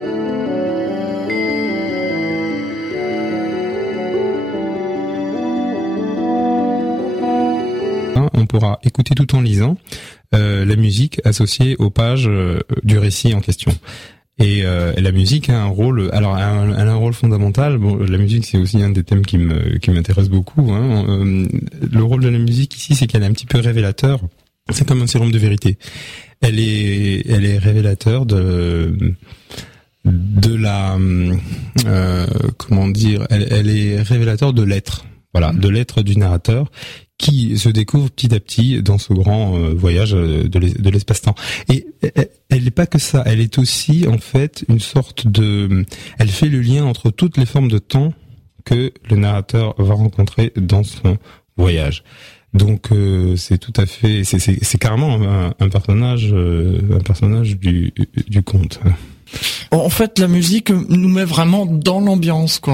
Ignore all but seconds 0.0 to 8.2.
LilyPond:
<<
  \new Staff \with { instrumentName = "Crotales" } { \time 5/4 \key b \phrygian \tempo 4 = 147 r2. c''''2 | r1 r4 | r1 r4 | r1 r4 | }
  \new Staff \with { instrumentName = "Ambient pad" } { \time 5/4 \key b \phrygian << { <e' c''>1~ <e' c''>4 | <d' b'>1~ <d' b'>4 | <e' d''>1~ <e' d''>4 | <d' b'>1~ <d' b'>4 | } \\ { a1~ a4~ | a1~ a4 | g1~ g4 | a1~ a4 | } >> }
  \new Staff \with { instrumentName = "Felt piano" } { \time 5/4 \key b \phrygian e'8 c'8 d'8 e'8 d'8 d'8 e'8 d'8 e'8 d'8 | e'8 e'8 d'8 e'8 fis'8 e'8 e'8 fis'8 g'8 fis'8 | g'8 d'8 e'8 fis'8 d'8 d'8 e'8 d'8 e'8 d'8 | e'8 e'8 d'8 e'8 fis'8 e'8 e'8 fis'8 g'8 fis'8 | }
  \new Staff \with { instrumentName = "French horn" } { \clef bass \time 5/4 \key b \phrygian a4 fis4 g4 a4 g8 fis8 | e4. r8 d4 fis4 a8 fis8 | a4 g2 b4 g8 a8 | b2 c'8 b4 r8 a4 | }
>>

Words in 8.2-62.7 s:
Hein, on pourra écouter tout en lisant euh, la musique associée aux pages euh, du récit en question. Et, euh, la musique a un rôle, alors a un, rôle fondamental. Bon, la musique c'est aussi un des thèmes qui me qui m'intéresse beaucoup. Hein. Euh, le rôle de la musique ici, c'est qu'elle est un petit peu révélateur. C'est comme un sérum de vérité. Elle est elle est révélateur de de la euh, comment dire. Elle est révélateur de l'être. Voilà, de l'être du narrateur qui se découvre petit à petit dans ce grand euh, voyage euh, de l'espace-temps. Et elle n'est pas que ça, elle est aussi en fait une sorte de... Elle fait le lien entre toutes les formes de temps que le narrateur va rencontrer dans son voyage. Donc euh, c'est tout à fait, c'est carrément un, un personnage, un personnage du, du conte. En fait, la musique nous met vraiment dans l'ambiance, quoi.